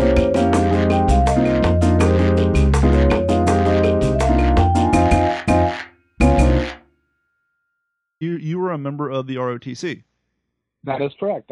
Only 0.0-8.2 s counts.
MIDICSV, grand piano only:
0, 0, Header, 1, 2, 480
1, 0, Start_track
1, 0, Key_signature, -3, "minor"
1, 0, Tempo, 365854
1, 707, Time_signature, 4, 2, 24, 8
1, 10772, End_track
2, 0, Start_track
2, 0, Title_t, "Grand piano"
2, 0, Program_c, 0, 0
2, 0, Note_on_c, 0, 58, 71
2, 0, Note_on_c, 0, 61, 64
2, 0, Note_on_c, 0, 64, 60
2, 0, Note_on_c, 0, 67, 73
2, 323, Note_off_c, 0, 64, 0
2, 324, Note_off_c, 0, 58, 0
2, 324, Note_off_c, 0, 67, 0
2, 325, Note_off_c, 0, 61, 0
2, 462, Note_on_c, 0, 67, 84
2, 464, Note_on_c, 0, 58, 73
2, 467, Note_on_c, 0, 61, 73
2, 467, Note_on_c, 0, 64, 68
2, 672, Note_off_c, 0, 67, 0
2, 686, Note_on_c, 0, 60, 63
2, 689, Note_on_c, 0, 56, 67
2, 691, Note_on_c, 0, 67, 80
2, 695, Note_on_c, 0, 63, 68
2, 705, Note_off_c, 0, 58, 0
2, 707, Note_off_c, 0, 61, 0
2, 707, Note_off_c, 0, 64, 0
2, 864, Note_off_c, 0, 60, 0
2, 866, Note_off_c, 0, 56, 0
2, 867, Note_off_c, 0, 67, 0
2, 869, Note_off_c, 0, 63, 0
2, 928, Note_on_c, 0, 56, 71
2, 935, Note_on_c, 0, 67, 73
2, 936, Note_on_c, 0, 63, 59
2, 939, Note_on_c, 0, 60, 66
2, 1525, Note_off_c, 0, 56, 0
2, 1529, Note_off_c, 0, 63, 0
2, 1529, Note_off_c, 0, 67, 0
2, 1531, Note_off_c, 0, 60, 0
2, 1784, Note_on_c, 0, 60, 69
2, 1785, Note_on_c, 0, 65, 79
2, 1786, Note_on_c, 0, 58, 74
2, 1787, Note_on_c, 0, 63, 69
2, 2205, Note_off_c, 0, 60, 0
2, 2206, Note_off_c, 0, 58, 0
2, 2206, Note_off_c, 0, 65, 0
2, 2207, Note_off_c, 0, 63, 0
2, 2379, Note_on_c, 0, 62, 62
2, 2381, Note_on_c, 0, 65, 76
2, 2383, Note_on_c, 0, 63, 70
2, 2384, Note_on_c, 0, 58, 75
2, 2551, Note_off_c, 0, 62, 0
2, 2552, Note_off_c, 0, 65, 0
2, 2553, Note_off_c, 0, 58, 0
2, 2553, Note_off_c, 0, 63, 0
2, 2618, Note_on_c, 0, 56, 69
2, 2622, Note_on_c, 0, 60, 67
2, 2622, Note_on_c, 0, 63, 69
2, 2629, Note_on_c, 0, 67, 81
2, 2790, Note_off_c, 0, 56, 0
2, 2792, Note_off_c, 0, 60, 0
2, 2792, Note_off_c, 0, 63, 0
2, 2796, Note_off_c, 0, 67, 0
2, 2862, Note_on_c, 0, 60, 62
2, 2866, Note_on_c, 0, 63, 68
2, 2868, Note_on_c, 0, 67, 84
2, 2870, Note_on_c, 0, 56, 68
2, 3452, Note_off_c, 0, 60, 0
2, 3454, Note_off_c, 0, 63, 0
2, 3456, Note_off_c, 0, 56, 0
2, 3456, Note_off_c, 0, 67, 0
2, 3706, Note_on_c, 0, 59, 74
2, 3707, Note_on_c, 0, 63, 66
2, 3708, Note_on_c, 0, 56, 73
2, 3710, Note_on_c, 0, 65, 81
2, 4126, Note_off_c, 0, 59, 0
2, 4127, Note_off_c, 0, 56, 0
2, 4127, Note_off_c, 0, 63, 0
2, 4128, Note_off_c, 0, 65, 0
2, 4308, Note_on_c, 0, 56, 66
2, 4311, Note_on_c, 0, 59, 60
2, 4311, Note_on_c, 0, 63, 56
2, 4312, Note_on_c, 0, 65, 73
2, 4475, Note_off_c, 0, 56, 0
2, 4477, Note_off_c, 0, 59, 0
2, 4477, Note_off_c, 0, 63, 0
2, 4477, Note_off_c, 0, 65, 0
2, 4547, Note_on_c, 0, 56, 76
2, 4548, Note_on_c, 0, 60, 64
2, 4549, Note_on_c, 0, 67, 83
2, 4550, Note_on_c, 0, 63, 65
2, 4715, Note_off_c, 0, 56, 0
2, 4715, Note_off_c, 0, 60, 0
2, 4716, Note_off_c, 0, 63, 0
2, 4716, Note_off_c, 0, 67, 0
2, 4787, Note_on_c, 0, 67, 85
2, 4790, Note_on_c, 0, 63, 70
2, 4792, Note_on_c, 0, 56, 70
2, 4792, Note_on_c, 0, 60, 72
2, 5375, Note_off_c, 0, 67, 0
2, 5376, Note_off_c, 0, 63, 0
2, 5377, Note_off_c, 0, 56, 0
2, 5377, Note_off_c, 0, 60, 0
2, 5620, Note_on_c, 0, 65, 76
2, 5622, Note_on_c, 0, 58, 67
2, 5625, Note_on_c, 0, 62, 68
2, 5626, Note_on_c, 0, 63, 64
2, 6044, Note_off_c, 0, 58, 0
2, 6044, Note_off_c, 0, 65, 0
2, 6046, Note_off_c, 0, 62, 0
2, 6046, Note_off_c, 0, 63, 0
2, 6226, Note_on_c, 0, 58, 65
2, 6228, Note_on_c, 0, 62, 59
2, 6233, Note_on_c, 0, 65, 73
2, 6234, Note_on_c, 0, 63, 55
2, 6394, Note_off_c, 0, 58, 0
2, 6395, Note_off_c, 0, 62, 0
2, 6398, Note_off_c, 0, 63, 0
2, 6398, Note_off_c, 0, 65, 0
2, 6463, Note_on_c, 0, 65, 86
2, 6465, Note_on_c, 0, 63, 90
2, 6471, Note_on_c, 0, 60, 86
2, 6618, Note_off_c, 0, 65, 0
2, 6619, Note_off_c, 0, 63, 0
2, 6623, Note_off_c, 0, 60, 0
2, 6701, Note_on_c, 0, 63, 79
2, 6709, Note_on_c, 0, 60, 78
2, 6709, Note_on_c, 0, 65, 90
2, 6857, Note_off_c, 0, 63, 0
2, 6862, Note_off_c, 0, 60, 0
2, 6862, Note_off_c, 0, 65, 0
2, 7188, Note_on_c, 0, 63, 92
2, 7193, Note_on_c, 0, 60, 86
2, 7193, Note_on_c, 0, 65, 93
2, 7341, Note_off_c, 0, 63, 0
2, 7344, Note_off_c, 0, 60, 0
2, 7344, Note_off_c, 0, 65, 0
2, 8151, Note_on_c, 0, 59, 83
2, 8152, Note_on_c, 0, 65, 80
2, 8154, Note_on_c, 0, 61, 84
2, 8303, Note_off_c, 0, 59, 0
2, 8304, Note_off_c, 0, 65, 0
2, 8305, Note_off_c, 0, 61, 0
2, 8391, Note_on_c, 0, 65, 75
2, 8393, Note_on_c, 0, 58, 63
2, 8393, Note_on_c, 0, 63, 66
2, 8394, Note_on_c, 0, 62, 67
2, 8612, Note_off_c, 0, 65, 0
2, 8613, Note_off_c, 0, 63, 0
2, 8614, Note_off_c, 0, 58, 0
2, 8614, Note_off_c, 0, 62, 0
2, 10772, End_track
0, 0, End_of_file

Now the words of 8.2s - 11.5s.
you. You were a member of the ROTC. That is correct.